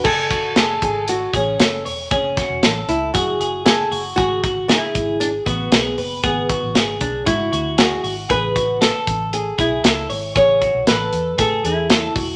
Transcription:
<<
  \new Staff \with { instrumentName = "Clean electric guitar" } { \time 4/4 \key fis \minor \tempo 4 = 116 gis'8 fis'8 a'4. gis'8 a'8 cis''8 | gis'8 fis'8 a'4 gis'8 gis'8 a'8 fis'8 | gis'8 fis'8 gis'4. fis'8 gis'8 b'8 | gis'8 fis'8 gis'4 fis'8 fis'8 gis'8 fis'8 |
gis'8 fis'8 a'4. gis'8 a'8 cis''8 | gis'8 fis'8 a'4 gis'8 gis'8 a'8 fis'8 | }
  \new Staff \with { instrumentName = "Nylon-string guitar" } { \time 4/4 \key fis \minor a'4 gis'8 gis'8 fis'8 cis'4 r8 | cis'4. e'8 fis'4 gis'8. r16 | fis'4 e'4 d'8 b4 r8 | b4. d'8 e'4 fis'8. r16 |
b'4 a'4 gis'8 e'4 r8 | cis''4 b'4 a'8 e'4 r8 | }
  \new Staff \with { instrumentName = "Fingered electric bass" } { \clef bass \time 4/4 \key fis \minor fis,,4 fis,,8 gis,,4 a,,8 fis,,8 e,,8 | fis,,8. e,,16 a,,8 cis,8 fis,8 fis,,4 fis,,8 | gis,,4~ gis,,16 r16 gis,,4 a,,8 b,,8 fis,,8 | gis,,8. a,,16 gis,,8 b,,8 gis,8 d,4 gis,,8 |
a,,4~ a,,16 r16 a,,4 b,,8 cis,8 gis,,8 | a,,8. b,,16 a,,8 e,8 a,8 e,4 e,,8 | }
  \new DrumStaff \with { instrumentName = "Drums" } \drummode { \time 4/4 <cymc bd>8 <hh bd>8 <hh sn>8 <hh bd>8 hh8 <hh bd>8 <hh sn>8 hho8 | <hh bd>8 <hh bd sn>8 <hh sn>8 hh8 <hh bd>8 hh8 <hh sn>8 hho8 | <hh bd>8 <hh bd>8 <hh sn>8 <hh bd>8 hh8 <hh bd>8 <hh sn>8 hho8 | <hh bd>8 <hh bd>8 <hh sn>8 <hh bd>8 <hh bd>8 hh8 <hh sn>8 hho8 |
<hh bd>8 <hh bd>8 <hh sn>8 <hh bd>8 hh8 <hh bd>8 <hh sn>8 hho8 | <hh bd>8 <hh bd>8 <hh sn>8 hh8 <hh bd>8 hh8 <hh sn>8 <hho bd>8 | }
>>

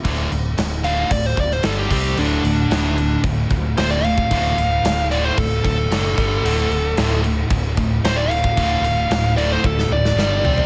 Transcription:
<<
  \new Staff \with { instrumentName = "Lead electric guitar" } { \time 4/4 \key d \mixolydian \tempo 4 = 112 r4. f''8 d''16 c''16 d''16 c''16 a'16 g'16 g'8 | d'2 r4 c''16 d''16 f''8~ | f''4. d''16 c''16 a'8 a'4.~ | a'4. r4. c''16 d''16 f''8~ |
f''4. d''16 c''16 a'8 d''4. | }
  \new Staff \with { instrumentName = "Distorted electric guitar" } { \clef bass \time 4/4 \key d \mixolydian r1 | <d, a, d a fis'>2.~ <d, a, d a fis'>8 <d, a, d a fis'>8 | <d, a, d a fis'>2.~ <d, a, d a fis'>8 r8 | <d, a, d a fis'>2.~ <d, a, d a fis'>8 <d, a, d a fis'>8 |
<d, a, d a fis'>2. r4 | }
  \new Staff \with { instrumentName = "Distorted electric guitar" } { \clef bass \time 4/4 \key d \mixolydian <d, a, d>8 <d, a,>8 <d, a,>8 <d, a, d>8 <d, a,>8 <d, a,>8 <g, d g>8 <c g c'>8 | <d, a, d>8 <d, a,>8 <d, a, d>8 <d, a,>8 <d, a,>8 <d, a,>8 <d, a, d>8 <d, a,>8 | <d, a, d>8 <d, a,>8 <d, a,>8 <d, a, d>8 <d, a,>8 <d, a,>8 <d, a, d>8 <g, d g>8 | <d, a, d>8 <d, a,>8 <d, a, d>8 <d, a,>8 <d, a,>8 <d, a,>8 <d, a, d>8 <d, a,>8 |
<d, a, d>8 <d, a,>8 <d, a,>8 <d, a, d>8 <d, a,>8 <d, a,>8 <g, d g>8 <c g c'>8 | }
  \new Staff \with { instrumentName = "Overdriven electric guitar" } { \clef bass \time 4/4 \key d \mixolydian <d, a, d>8 <d, a,>8 <d, a,>8 <d, a, d>8 <d, a,>8 <d, a,>8 <g, d g>8 <c g c'>8 | <d, a, d>8 <d, a,>8 <d, a, d>8 <d, a,>8 <d, a,>8 <d, a,>8 <d, a, d>8 <d, a,>8 | <d, a, d>8 <d, a,>8 <d, a,>8 <d, a, d>8 <d, a,>8 <d, a,>8 <d, a, d>8 <g, d g>8 | <d, a, d>8 <d, a,>8 <d, a, d>8 <d, a,>8 <d, a,>8 <d, a,>8 <d, a, d>8 <d, a,>8 |
<d, a, d>8 <d, a,>8 <d, a,>8 <d, a, d>8 <d, a,>8 <d, a,>8 <g, d g>8 <c g c'>8 | }
  \new Staff \with { instrumentName = "Fingered electric bass" } { \clef bass \time 4/4 \key d \mixolydian d,,8 d,,8 d,,4 d,,8 d,,8 g,,8 c,8 | d,,8 d,,8 d,,4 d,,8 d,,8 d,,4 | d,,8 d,,8 d,,4 d,,8 d,,8 fis,,8 g,,8 | d,,8 d,,8 d,,4 d,,8 d,,8 d,,4 |
d,,8 d,,8 d,,4 d,,8 d,,8 g,,8 c,8 | }
  \new DrumStaff \with { instrumentName = "Drums" } \drummode { \time 4/4 <cymc bd>8 cymc8 <cymc sn>8 cymc8 <cymc bd>8 <cymc bd>16 sn16 <cymc sn>8 <cymc bd>8 | cymc8 cymc8 <cymc sn>8 cymc8 <cymc bd>8 <cymc bd>8 <cymc sn>8 cymc16 bd16 | <cymc bd>8 cymc8 <cymc sn>8 cymc8 <cymc bd>8 <cymc bd>8 <cymc sn>8 <cymc bd>8 | cymc8 cymc8 <cymc sn>8 cymc8 <cymc bd>8 <cymc bd>8 <cymc sn>8 cymc16 bd16 |
<cymc bd>8 cymc8 <cymc sn>8 cymc8 bd16 sn8 sn16 sn8 tomfh16 tomfh16 | }
>>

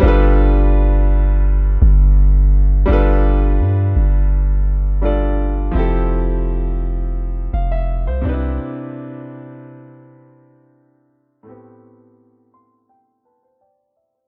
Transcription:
<<
  \new Staff \with { instrumentName = "Grand piano" } { \time 4/4 \key g \mixolydian \tempo 4 = 84 << { r1 | r1 | r2 r8 f''16 e''8 c''8 r16 | r1 |
r4. c'''8 g''8 <b' a''>16 c''16 <d'' g''>8 e''16 c''16 | } \\ { <g d' f' a' b'>1 | <g d' f' a' b'>2. <g d' f' a' d''>4 | <f c' e' g' a'>2.~ <f c' e' g' a'>8 <c c' d' dis' e' b'>8~ | <c c' d' dis' e' b'>2.~ <c c' d' dis' e' b'>8 r8 |
<a, a b c' g'>1 | } >> }
  \new Staff \with { instrumentName = "808-style bass" } { \clef bass \time 4/4 \key g \mixolydian g,,2~ g,,8 g,,4. | g,,4 g,8 g,,2~ g,,8 | f,,2~ f,,8 f,,8. c,16 c,8 | r1 |
r1 | }
>>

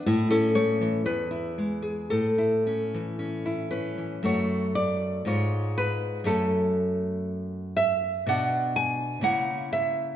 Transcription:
\new Staff \with { instrumentName = "Nylon-string guitar" } { \time 2/4 \key a \major \tempo 4 = 59 << { e'16 a'16 cis''8 b'4 | a'4 r8 b'8 | \key fis \minor cis''8 d''8 cis''8 ces''8 | a'4. e''8 |
fis''8 gis''8 fis''8 e''8 | } \\ { a,16 cis'16 a16 e16 e,16 e'16 gis16 gis'16 | a,16 e'16 cis'16 e16 cis'16 e'16 cis'16 e16 | <fis, a fis'>4 <aes, aes f'>4 | <fis, a cis'>2 |
<b, b d'>4 <cis ais e'>4 | } >> }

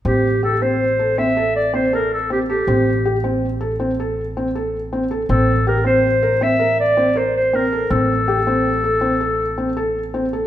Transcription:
<<
  \new Staff \with { instrumentName = "Clarinet" } { \time 7/4 \key a \phrygian \tempo 4 = 160 g'4 a'8 c''4. e''4 d''8 c''8 bes'8 a'8 g'8 g'8~ | g'2~ g'8 r1 r8 | a'4 bes'8 c''4. e''4 d''4 c''8 c''8 bes'4 | a'1. r4 | }
  \new Staff \with { instrumentName = "Felt piano" } { \time 7/4 \key a \phrygian c'4 g'8 c'4 a'8 c'8 a'4 c'8 a'4 c'8 a'8 | c'4 g'8 c'4 a'8 c'8 a'4 c'8 a'4 c'8 a'8 | c'4 g'8 c'4 bes'8 c'8 bes'4 c'8 bes'4 c'8 a'8 | c'4 g'8 c'4 a'8 c'8 a'4 c'8 a'4 c'8 a'8 | }
  \new Staff \with { instrumentName = "Upright bass" } { \clef bass \time 7/4 \key a \phrygian a,,1.~ a,,4 | a,,1.~ a,,4 | a,,1.~ a,,4 | a,,1.~ a,,4 | }
>>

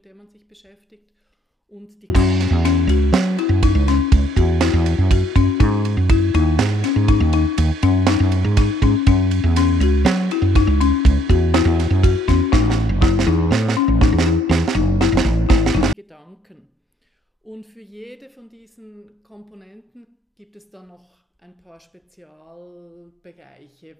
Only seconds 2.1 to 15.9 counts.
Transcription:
<<
  \new Staff \with { instrumentName = "Marimba" } { \time 7/4 \key fis \dorian \tempo 4 = 121 cis'4 cis'8 fis'4 e'8 dis'8 cis'4 fis'8 e'4 fis'8 cis'8 | dis'4 e'8 dis'4 cis'8 dis'8 dis'4 cis'8 dis'4 dis'8 cis'8 | cis'4 cis'8 fis'4 e'8 dis'8 cis'4 fis'8 e'4 fis'8 cis'8 | dis'4 e'8 dis'4 cis'8 dis'8 e'4 dis'8 e'4 e'8 dis'8 | }
  \new Staff \with { instrumentName = "Fretless electric bass" } { \clef bass \time 7/4 \key fis \dorian fis,8. e,8. cis,8 fis8 r16 fis,8 cis,8 r16 cis,16 r16 e,8. e,8 fis,8 r16 fis,16 r16 | gis,8. fis,8. dis,8 gis,8 r16 gis,8 dis,8 r16 dis,16 r16 fis,8. fis,8 gis,8 r16 gis,16 r16 | fis,8. e,8. cis,8 fis8 r16 fis,8 cis,8 r16 cis,16 r16 e,8. e,8 fis,8 r16 e,16 r16 | a,,8. fis,,8. e,8 a,8 r16 a,,8 e,8 r16 e,16 r16 fis,,8. fis,,16 a,,8 gis,,8 fis,,8 | }
  \new DrumStaff \with { instrumentName = "Drums" } \drummode { \time 7/4 <cymc bd>8 <cymr sn>8 <cymr sn>8 cymr8 <cymr sn>8 cymr8 <bd cymr>8 <cymr sn>8 <bd cymr>8 <bd cymr>8 <cymr sn>8 cymr8 <bd cymr>8 <bd cymr>8 | <bd cymr>8 cymr8 <bd cymr>8 cymr8 <cymr sn>8 <cymr sn>8 <bd cymr>8 cymr8 cymr8 cymr8 <cymr sn>8 cymr8 <bd cymr sn>8 <bd cymr>8 | <bd cymr>8 cymr8 <cymr sn>8 cymr8 <cymr sn>8 cymr8 <bd cymr sn>8 cymr8 <bd cymr>8 <bd cymr>8 <cymr sn>8 <cymr sn>8 <bd cymr>8 <bd cymr sn>8 | \tuplet 3/2 { <bd sn>8 sn8 r8 <bd sn>8 sn8 r8 sn8 sn8 r8 <bd sn>8 sn8 r8 sn8 sn8 r8 sn8 sn8 r8 <bd sn>8 sn8 sn8 } | }
>>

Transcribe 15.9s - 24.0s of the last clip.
Gedanken. Und für jede von diesen Komponenten gibt es dann noch ein paar Spezialbereiche,